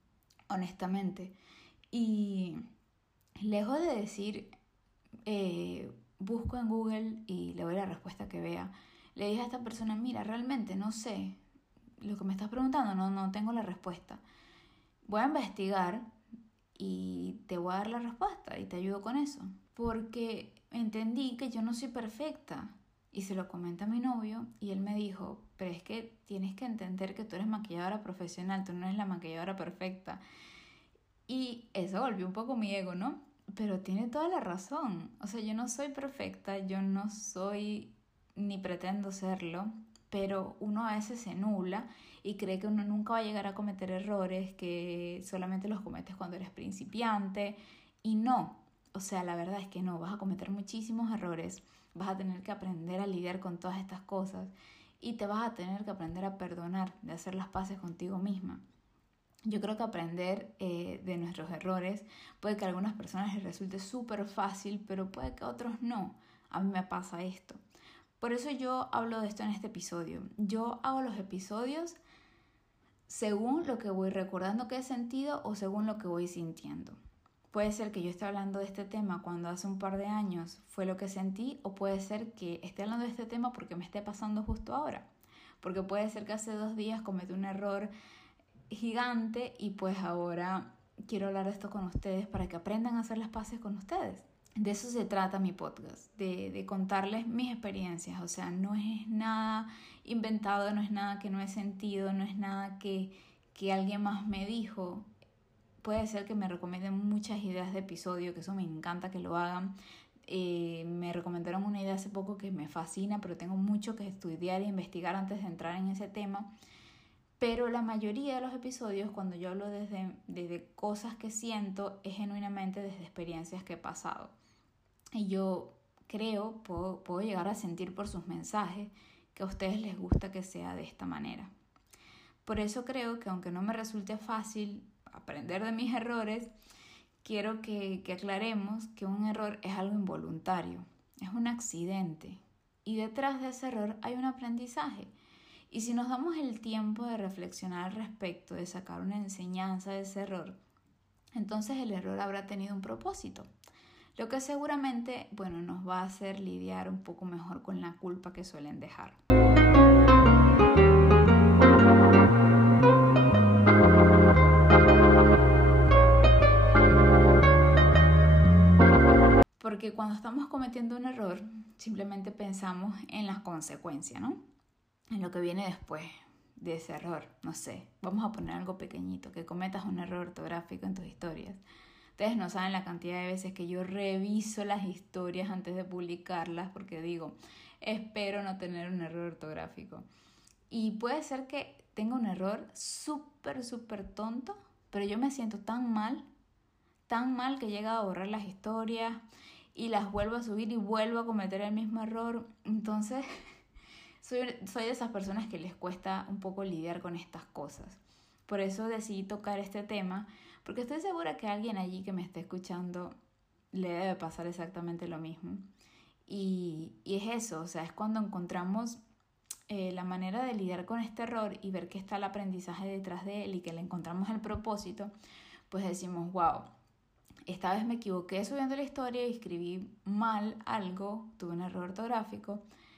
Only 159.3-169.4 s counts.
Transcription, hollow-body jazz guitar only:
159.30 159.55 C4 medium
159.30 159.55 C5 medium
159.56 159.72 D#4 medium
159.56 159.72 D#5 loud
159.74 160.07 C#4 medium
159.74 160.06 C#5 medium
160.08 160.23 C4 medium
160.08 160.23 C5 loud
160.25 160.58 A#3 medium
160.25 160.58 A#4 medium
160.59 160.75 G#3 medium
160.59 160.75 G#4 medium
160.77 161.09 G3 medium
160.77 161.09 G4 medium
161.11 161.26 G#3 medium
161.11 161.26 G#4 medium
161.28 161.61 A#3 medium
161.28 161.60 A#4 medium
161.62 161.77 C4 medium
161.62 161.77 C5 loud
161.79 162.12 A#3 medium
161.79 162.11 A#4 medium
162.13 162.23 G3 medium
162.13 162.23 G4 loud
162.83 163.15 C5 medium
163.16 163.32 D#5 medium
163.34 164.15 D#5 medium
164.36 164.69 C5 medium
164.70 164.86 D#5 medium
164.88 165.69 D#5 medium
165.91 166.23 C#5 medium
166.24 166.40 D#5 loud
166.42 167.23 D5 medium
167.43 167.76 C#5 medium
167.77 167.94 D#5 loud
167.95 168.77 D#5 medium

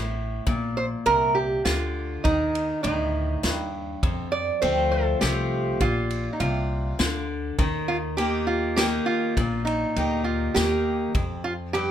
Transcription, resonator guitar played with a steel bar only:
0.00 0.13 C4 medium
0.77 0.85 C5 medium
1.06 1.37 A#4 medium
1.35 1.64 G4 medium
1.65 2.26 F4 medium
2.24 2.82 D#4 medium
2.83 3.69 D#4 medium
4.32 4.61 D5 medium
4.62 4.93 C5 loud
4.92 5.20 A4 medium
5.21 5.81 G4 medium
5.81 6.32 F4 medium
6.33 6.40 D#4 soft
6.40 7.25 F4 medium
7.88 7.96 F4 medium
8.17 8.48 G4 loud
8.47 8.78 F4 medium
8.76 8.85 G4 loud
9.06 9.64 F4 medium
9.65 10.24 D#4 medium
10.24 10.56 F4 medium
10.54 10.96 G4 medium
11.44 11.52 F4 medium
11.73 11.90 G4 loud

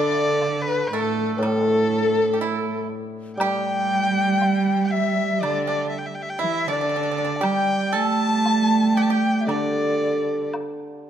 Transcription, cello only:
0.00 0.87 D3 medium
0.91 1.38 A2 medium
1.40 2.85 A2 medium
3.39 5.45 G3 medium
5.43 5.93 D3 medium
6.40 6.69 E3 medium
6.68 7.44 D3 medium
7.42 7.95 G3 medium
7.94 9.49 A3 medium
9.47 10.53 D3 medium

